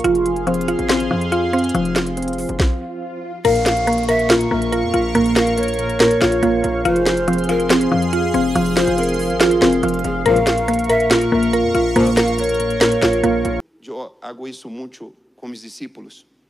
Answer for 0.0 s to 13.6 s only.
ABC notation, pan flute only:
X:1
M:4/4
L:1/8
Q:1/4=141
K:Bbdor
V:1 name="Pan flute"
z8 | z8 | f3 =e z4 | z f d6 |
c3 B z4 | z c B4- B A | f3 =e z4 | z f d6 |]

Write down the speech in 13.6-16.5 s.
yo hago eso mucho con mis discípulos